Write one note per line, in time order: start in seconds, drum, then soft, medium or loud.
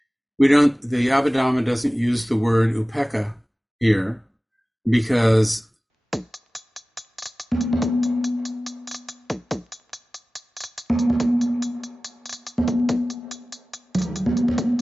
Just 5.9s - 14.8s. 6.13 kick loud
6.13 closed hi-hat medium
6.34 closed hi-hat medium
6.55 closed hi-hat medium
6.76 closed hi-hat soft
6.97 closed hi-hat medium
7.18 closed hi-hat soft
7.22 closed hi-hat medium
7.26 closed hi-hat medium
7.40 closed hi-hat medium
7.52 high conga medium
7.61 closed hi-hat soft
7.73 high conga medium
7.82 kick loud
7.82 closed hi-hat medium
8.03 closed hi-hat medium
8.24 closed hi-hat medium
8.45 closed hi-hat soft
8.66 closed hi-hat medium
8.87 closed hi-hat soft
8.91 closed hi-hat medium
8.94 closed hi-hat medium
9.09 closed hi-hat medium
9.30 kick loud
9.30 closed hi-hat soft
9.51 kick loud
9.51 closed hi-hat medium
9.72 closed hi-hat soft
9.93 closed hi-hat medium
10.14 closed hi-hat soft
10.35 closed hi-hat medium
10.57 closed hi-hat soft
10.60 closed hi-hat medium
10.64 closed hi-hat medium
10.78 closed hi-hat medium
10.90 high conga medium
10.99 closed hi-hat soft
11.10 high conga medium
11.20 kick loud
11.20 closed hi-hat medium
11.41 closed hi-hat soft
11.62 closed hi-hat medium
11.83 closed hi-hat soft
12.04 closed hi-hat medium
12.26 closed hi-hat soft
12.29 closed hi-hat medium
12.33 closed hi-hat medium
12.47 closed hi-hat medium
12.58 high conga medium
12.68 kick loud
12.68 closed hi-hat soft
12.89 kick loud
12.89 closed hi-hat medium
13.10 closed hi-hat soft
13.31 closed hi-hat medium
13.52 closed hi-hat soft
13.73 closed hi-hat medium
13.95 closed hi-hat soft
13.95 low conga medium
13.99 closed hi-hat medium
14.02 closed hi-hat medium
14.16 closed hi-hat medium
14.26 high conga medium
14.37 closed hi-hat soft
14.48 high conga medium
14.58 kick loud
14.58 closed hi-hat medium